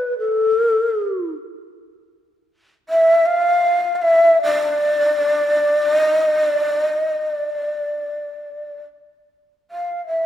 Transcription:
0.00 0.18 B4 medium
0.19 1.31 A4 medium
2.89 3.27 E5 loud
3.26 3.95 F5 loud
3.95 4.04 F5 medium
4.02 4.42 E5 loud
4.43 5.98 D5 loud
5.98 6.39 D#5 loud
6.39 6.85 D5 loud
6.85 7.27 D#5 loud
7.27 8.80 D5 loud
9.71 10.07 F5 medium
10.07 10.25 E5 medium

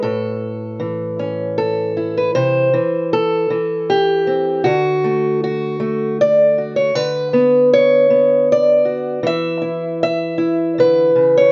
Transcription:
0.00 2.30 A2 medium
0.00 1.19 E4 soft
0.00 1.57 A4 medium
0.80 2.72 E3 medium
1.19 2.31 C#4 soft
1.58 2.16 A4 medium
1.97 2.31 E4 soft
2.17 2.34 B4 medium
2.35 2.74 C3 medium
2.35 3.12 C5 medium
2.73 3.49 E3 medium
3.13 4.64 A4 medium
3.50 4.66 E3 medium
3.90 4.66 G4 medium
4.27 4.61 C4 soft
4.64 6.90 D3 medium
4.64 5.41 F#4 medium
5.04 5.79 A3 medium
5.44 6.19 F#4 medium
5.80 6.90 A3 medium
6.21 6.76 D5 medium
6.58 6.91 F#4 soft
6.76 6.95 C#5 medium
6.95 9.20 D3 medium
6.95 7.71 B4 medium
7.33 8.10 B3 medium
7.73 8.49 C#5 medium
8.10 9.23 B3 medium
8.52 9.26 D5 medium
8.85 9.19 F#4 soft
9.23 11.51 E3 medium
9.23 10.02 E5 loud
9.62 10.37 E4 medium
10.03 11.37 E5 medium
10.38 11.50 E4 medium
10.78 11.15 D3 medium
10.78 11.51 B4 medium
11.15 11.51 C#3 medium
11.37 11.51 C#5 medium

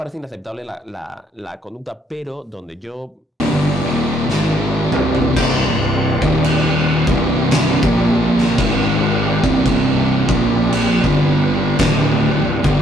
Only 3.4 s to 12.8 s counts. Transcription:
3.40 3.51 D#1 medium
3.40 3.51 D#2 medium
3.40 3.52 A#2 medium
3.40 5.32 C4 medium
3.40 5.33 G4 medium
3.40 5.32 D5 medium
3.53 3.82 G1 medium
3.53 3.83 G2 medium
3.53 3.84 D3 medium
3.85 4.26 D#1 medium
3.85 4.27 D#2 loud
3.85 4.28 A#2 loud
3.85 4.28 D#3 loud
4.29 4.88 G#1 medium
4.29 4.90 G#2 medium
4.29 4.91 D#3 loud
4.29 4.91 G#3 loud
4.29 snare medium
4.92 5.33 C1 medium
4.92 5.35 C2 medium
4.92 5.36 G2 medium
4.92 5.36 C3 medium
4.92 mid tom medium
5.15 floor tom medium
5.36 5.66 C1 loud
5.36 5.66 C2 loud
5.36 5.67 G2 loud
5.36 12.82 C4 medium
5.36 12.82 G4 medium
5.36 12.82 D5 medium
5.36 kick loud
5.36 crash loud
5.36 crash medium
5.69 6.18 C1 medium
5.69 6.13 C2 medium
5.69 6.13 G2 medium
6.22 7.03 D#1 loud
6.22 7.05 D#2 medium
6.22 7.05 A#2 medium
6.22 7.06 D#3 medium
6.22 kick loud
6.44 crash medium
7.07 7.79 C1 loud
7.07 7.81 C2 loud
7.07 7.81 G2 loud
7.07 7.81 C3 medium
7.07 kick loud
7.51 snare loud
7.51 crash medium
7.83 8.54 A#1 loud
7.83 8.57 A#2 medium
7.83 8.57 F3 medium
7.83 8.57 A#3 loud
7.83 kick loud
8.38 snare soft
8.58 9.39 G#1 medium
8.58 9.42 G#2 medium
8.58 9.42 D#3 loud
8.58 9.43 G#3 loud
8.58 kick loud
8.58 crash medium
9.44 10.25 C1 medium
9.44 10.27 C2 loud
9.44 10.27 G2 loud
9.44 10.27 C3 loud
9.44 kick loud
9.66 kick loud
9.66 crash medium
10.28 11.00 A#1 medium
10.28 11.02 A#2 medium
10.28 11.02 F3 loud
10.28 11.02 A#3 loud
10.28 kick loud
10.73 crash medium
11.04 11.75 G1 medium
11.04 11.78 G2 medium
11.04 11.78 D3 loud
11.04 11.79 G3 loud
11.04 kick loud
11.79 12.38 D1 loud
11.79 12.41 D2 loud
11.79 12.41 A2 loud
11.79 12.41 D3 loud
11.79 kick loud
11.79 snare loud
11.79 crash medium
12.43 12.63 C1 medium
12.43 12.64 C2 medium
12.43 12.63 G2 medium
12.64 12.82 G1 loud
12.64 12.82 G2 loud
12.64 12.82 D3 loud
12.64 kick loud

